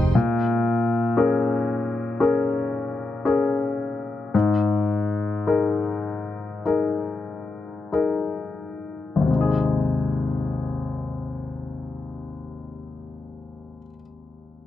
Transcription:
Already playing: fretless electric bass F1, grand piano G#3 D#4 C5, string section G#3 D#5 G5 C6, steel-string acoustic guitar G#3 C4 D#4 G4
0.15 grand piano A#2
1.17 grand piano C#4 G#4 A#4
2.20 grand piano C#4 G#4 A#4
3.25 grand piano C#4 G#4 A#4
4.34 grand piano G#2
5.47 grand piano D#4 G#4 A#4
6.65 grand piano D#4 G#4 A#4
7.92 grand piano D#4 G#4 A#4
9.16 grand piano G#1
9.21 grand piano D#2
9.26 grand piano C3
9.31 grand piano G#3
9.36 grand piano D#4
9.41 grand piano G#4

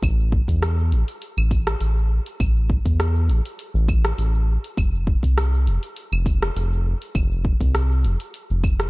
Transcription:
0.02 analog synth bass A1, kick, open hi-hat, cabasa, claves
0.20 cabasa
0.32 kick
0.48 analog synth bass E2, kick, open hi-hat, cabasa
0.62 cross-stick, open hi-hat, cabasa
0.79 cabasa
0.92 analog synth bass A1, open hi-hat
1.08 open hi-hat, cabasa
1.22 open hi-hat, cabasa
1.37 analog synth bass A1, cabasa, claves
1.51 kick, open hi-hat
1.67 cross-stick, open hi-hat, cabasa
1.80 analog synth bass A1, open hi-hat, cabasa
1.97 cabasa
2.26 open hi-hat, cabasa
2.40 analog synth bass A1, kick, open hi-hat, cabasa, claves
2.56 cabasa
2.70 kick
2.85 analog synth bass E2, kick, open hi-hat, cabasa
3.00 cross-stick, open hi-hat, cabasa
3.16 cabasa
3.28 analog synth bass A1, open hi-hat
3.45 open hi-hat, cabasa
3.59 open hi-hat, cabasa
3.74 analog synth bass A1, cabasa
3.88 kick, open hi-hat, claves
4.05 cross-stick, open hi-hat, cabasa
4.18 analog synth bass A1, open hi-hat, cabasa
4.35 cabasa
4.64 open hi-hat, cabasa
4.77 analog synth bass F1, kick, open hi-hat, cabasa, claves
4.95 cabasa
5.07 kick
5.23 analog synth bass C2, kick, open hi-hat, cabasa
5.38 cross-stick, open hi-hat, cabasa
5.54 cabasa
5.66 analog synth bass F1, open hi-hat
5.83 open hi-hat, cabasa
5.96 open hi-hat, cabasa
6.12 analog synth bass F1, cabasa, claves
6.26 kick, open hi-hat
6.43 cross-stick, open hi-hat, cabasa
6.56 analog synth bass F1, open hi-hat, cabasa
6.73 cabasa
7.02 open hi-hat, cabasa
7.15 analog synth bass F1, kick, open hi-hat, cabasa, claves
7.32 cabasa
7.45 kick
7.60 analog synth bass C2, kick, open hi-hat, cabasa
7.75 cross-stick, open hi-hat, cabasa
7.91 cabasa
8.04 analog synth bass F1, open hi-hat
8.20 open hi-hat, cabasa
8.34 open hi-hat, cabasa
8.50 analog synth bass F1, cabasa
8.64 kick, open hi-hat, claves
8.80 cross-stick, open hi-hat, cabasa

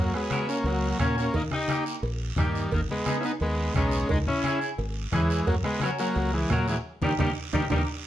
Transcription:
Already playing: fingered electric bass F#2, tenor saxophone F#3, transistor combo organ A#3
0.00 transistor combo organ F#3
0.13 tenor saxophone F#3, transistor combo organ G#3 B3, bombo rim
0.31 clean electric guitar C#4 F#4 A#4, bombo rim, high conga, short guiro
0.48 tenor saxophone A#3, transistor combo organ A#3 C#4, short guiro
0.64 fingered electric bass C#2, tenor saxophone F#3, transistor combo organ F#3 A#3, cowbell, long guiro
0.99 fingered electric bass A#2, tenor saxophone A#3, transistor combo organ A#3 C#4, clean electric guitar C#4 F#4 C#5, bombo low, bombo rim, high conga, short guiro
1.18 transistor combo organ A#3 C#4, tenor saxophone A#3, short guiro
1.34 fingered electric bass D#2, transistor combo organ A#3 D#4, tenor saxophone A#3, bombo low, cowbell, long guiro
1.51 transistor combo organ D#4 G4, tenor saxophone D#4, bombo rim, high conga
1.68 clean electric guitar A#3 D#4 G4, bombo rim, high conga, short guiro
1.86 short guiro
2.03 fingered electric bass A#1, cowbell, long guiro
2.36 fingered electric bass G2, tenor saxophone D#3, transistor combo organ D#3 G3, clean electric guitar A#3 D#4 G4, bombo low, bombo rim, high conga, low conga, short guiro
2.55 short guiro
2.71 fingered electric bass G#1, tenor saxophone D#3, transistor combo organ D#3 A#3, bombo low, cowbell, long guiro
2.89 transistor combo organ G#3 B3, tenor saxophone G#3, high conga
3.06 clean electric guitar B3 D#4 G#4, bombo rim, high conga, short guiro
3.20 transistor combo organ B3 E4, tenor saxophone C#4, short guiro
3.25 tenor saxophone B3, transistor combo organ D#4
3.40 fingered electric bass D#2, tenor saxophone G#3, transistor combo organ G#3 B3, cowbell, long guiro
3.74 fingered electric bass B1, transistor combo organ G#3 C#4, tenor saxophone G#3, clean electric guitar B3 D#4 A#4, bombo low, bombo rim, high conga, short guiro
3.91 short guiro
4.09 fingered electric bass C#2, tenor saxophone G#3, transistor combo organ G#3 D#4, bombo low, cowbell, long guiro
4.27 tenor saxophone C#4, transistor combo organ C#4 E4, high conga, low conga
4.44 clean electric guitar C#4 E4 G#4, bombo rim, high conga, short guiro
4.61 short guiro
4.78 fingered electric bass G#1, cowbell, long guiro
5.12 fingered electric bass E2, tenor saxophone E3, transistor combo organ E3 G#3, clean electric guitar C#4 E4 G#4, bombo low, bombo rim, high conga, low conga, short guiro
5.30 short guiro
5.47 fingered electric bass F#2, tenor saxophone F#3, transistor combo organ F#3 A#3, bombo low, cowbell, long guiro
5.63 tenor saxophone G#3, transistor combo organ G#3 B3, bombo rim, high conga
5.80 transistor combo organ F#3 B3, tenor saxophone F#3, clean electric guitar C#4 F#4 A#4, bombo rim, high conga, short guiro
5.99 tenor saxophone F#3, transistor combo organ F#3 A#3, short guiro
6.16 fingered electric bass C#2, cowbell, long guiro
6.33 tenor saxophone E3, transistor combo organ E3 G#3
6.50 fingered electric bass A#2, transistor combo organ F#3 A#3, tenor saxophone F#3, clean electric guitar C#4 F#4 A#4, bombo low, bombo rim, high conga, low timbale, short guiro
6.68 transistor combo organ E3 G#3, tenor saxophone E3, short guiro
7.02 fingered electric bass D#2, transistor combo organ D#3 G3 A#3, tenor saxophone G3, clean electric guitar D#4 G4 A#4, bombo low, high conga, high timbale, long guiro
7.19 fingered electric bass D#2, transistor combo organ D#3 G3 A#3, tenor saxophone G3, clean electric guitar D#4 G4 A#4, bombo low, high conga, high timbale, long guiro
7.53 fingered electric bass D#2, transistor combo organ D#3 G3 A#3, tenor saxophone G3, clean electric guitar D#4 G4 A#4, bombo low, high conga, high timbale, long guiro
7.70 fingered electric bass D#2, transistor combo organ D#3 G3 A#3, tenor saxophone G3, clean electric guitar D#4 G4 A#4, bombo low, high conga, high timbale, long guiro

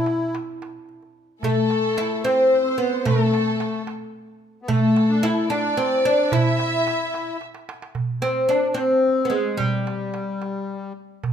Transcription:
Already playing: accordion E4, oud E4
0.06 darbuka tek
0.35 darbuka tek
0.62 darbuka tek
0.89 darbuka ka
1.02 darbuka ka
1.42 accordion A3, oud A3, violin section A4, darbuka dum
1.70 darbuka tek
1.97 oud E4, darbuka tek
2.24 accordion C4, oud C4, violin section C5, darbuka tek
2.64 accordion C4
2.78 oud B3, accordion B3
3.05 accordion A3, oud A3, violin section A4, darbuka dum
3.34 darbuka tek
3.60 darbuka tek
3.87 darbuka tek
4.62 accordion B3
4.68 oud A3, accordion A3, violin section A4, darbuka dum
4.96 darbuka tek
5.10 accordion D4
5.23 oud E4, accordion E4, darbuka tek
5.50 oud D4, accordion D4, violin section D5, darbuka tek
5.77 oud C4, accordion C4
6.04 accordion D4, oud D4
6.32 accordion E4, oud E4, violin section E5, darbuka dum
6.59 darbuka tek
6.87 darbuka tek
7.14 darbuka tek
7.41 darbuka tek
7.55 darbuka ka
7.69 darbuka tek
7.82 darbuka ka
7.95 darbuka dum
8.21 accordion C4, oud C4, darbuka tek
8.49 oud D4, accordion D4, darbuka tek
8.70 accordion D4
8.74 oud C4, accordion C4, darbuka tek
9.25 oud B3
9.30 oud G#3, accordion G#3
9.57 oud G3, accordion G3, darbuka dum
9.87 darbuka tek
10.14 darbuka tek
10.42 darbuka tek
11.23 darbuka dum

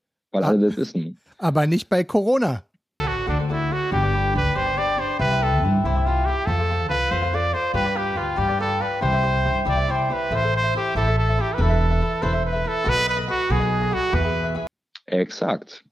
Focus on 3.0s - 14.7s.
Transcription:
3.04 upright bass A1, cavaquinho F#4 A4 C5 D5, trumpet F#4
3.27 upright bass D2, trumpet D4, cavaquinho F#4 A4 C5 D5
3.39 cavaquinho A4 C5 D5
3.49 trumpet E4, cavaquinho F#4 A4 C5 D5
3.71 cavaquinho F#4 A4 C5 D5, trumpet F#4
3.91 upright bass G1, cavaquinho D4 G4 B4 D5, trumpet G4
4.02 cavaquinho G4 B4 D5
4.13 cavaquinho D4 G4 B4 D5
4.34 upright bass D2, cavaquinho D4 G4 B4 D5, trumpet B4
4.55 upright bass G1, cavaquinho D4 G4 B4 D5, trumpet C5
4.66 cavaquinho G4 B4 D5
4.76 cavaquinho D4 G4 B4 D5, trumpet D5
4.97 cavaquinho D4 G4 B4 D5, trumpet C5
5.19 upright bass C2, cavaquinho E4 G4 C5 E5, trumpet B4
5.31 cavaquinho G4 C5 E5
5.42 cavaquinho E4 G4 C5 E5, trumpet A4
5.63 upright bass G2, cavaquinho E4 G4 C5 E5
5.84 upright bass C2, trumpet E4, cavaquinho E4 G4 C5 E5
5.95 cavaquinho G4 C5 E5
6.06 cavaquinho E4 G4 C5 E5, trumpet F4
6.26 cavaquinho E4 G4 C5 E5, trumpet G4
6.46 upright bass F2, cavaquinho F4 A4 C5 F5, trumpet A4
6.59 cavaquinho A4 C5 F5
6.69 cavaquinho F4 A4 C5 F5
6.89 upright bass C2, cavaquinho F4 A4 C5 F5, trumpet B4
7.11 upright bass F2, cavaquinho F4 A4 C5 F5, trumpet C5
7.22 cavaquinho A4 C5 F5
7.33 cavaquinho F4 A4 C5 F5, trumpet D5
7.54 cavaquinho F4 A4 C5 F5, trumpet C5
7.74 upright bass G2, cavaquinho F4 G4 B4 D5, trumpet B4
7.85 cavaquinho G4 B4 D5
7.95 cavaquinho F4 G4 B4 D5, trumpet G4
8.16 upright bass D2, cavaquinho F4 G4 B4 D5, trumpet F4
8.36 upright bass G2, cavaquinho F4 G4 B4 D5, trumpet G4
8.48 cavaquinho G4 B4 D5
8.58 cavaquinho F4 G4 B4 D5, trumpet A4
8.80 cavaquinho F4 G4 B4 D5, trumpet B4
9.01 upright bass C2, cavaquinho E4 G4 C5 E5, trumpet C5
9.12 cavaquinho G4 C5 E5
9.23 cavaquinho E4 G4 C5 E5
9.44 upright bass G2, cavaquinho E4 G4 C5 E5
9.65 upright bass C2, cavaquinho E4 G4 C5 E5, trumpet D5
9.77 cavaquinho G4 C5 E5
9.88 cavaquinho E4 G4 C5 E5, trumpet C5
10.10 cavaquinho E4 G4 C5 E5, trumpet B4
10.31 upright bass A1, cavaquinho E4 A4 C5 E5
10.35 trumpet C5
10.42 cavaquinho A4 C5 E5
10.56 trumpet C5
10.63 cavaquinho A4 C5 E5
10.75 cavaquinho E4 A4 C5 E5, trumpet G4
10.95 upright bass A1, cavaquinho E4 A4 C5 E5, trumpet A4
11.07 cavaquinho A4 C5 E5
11.19 trumpet A4
11.29 cavaquinho A4 C5 E5
11.38 cavaquinho E4 A4 C5 E5, trumpet G4
11.54 trumpet B4
11.58 upright bass E1, cavaquinho E4 A4 B4 E5, trumpet A4
11.69 cavaquinho A4 B4 E5
11.91 cavaquinho A4 B4 E5
12.01 cavaquinho E4 A4 B4 E5
12.22 upright bass E1, cavaquinho E4 A4 B4 E5, trumpet C5
12.33 cavaquinho A4 B4 E5
12.46 trumpet B4
12.52 cavaquinho A4 B4 E5
12.64 cavaquinho E4 A4 B4 E5, trumpet A4
12.84 upright bass B1, cavaquinho F#4 A4 B4 D#5
12.89 trumpet B4
12.97 cavaquinho A4 B4 D#5
13.09 trumpet B4
13.16 cavaquinho A4 B4 D#5
13.28 cavaquinho F#4 A4 B4 D#5, trumpet F#4
13.49 upright bass B1, cavaquinho F#4 A4 B4 D#5, trumpet G#4
13.60 cavaquinho A4 B4 D#5
13.82 cavaquinho A4 B4 D#5
13.91 cavaquinho F#4 A4 B4 D#5, trumpet F#4
14.12 upright bass E2, cavaquinho E4 G#4 B4 E5, trumpet B4
14.23 cavaquinho G#4 B4 E5
14.44 cavaquinho G#4 B4 E5
14.54 cavaquinho E4 G#4 B4 E5

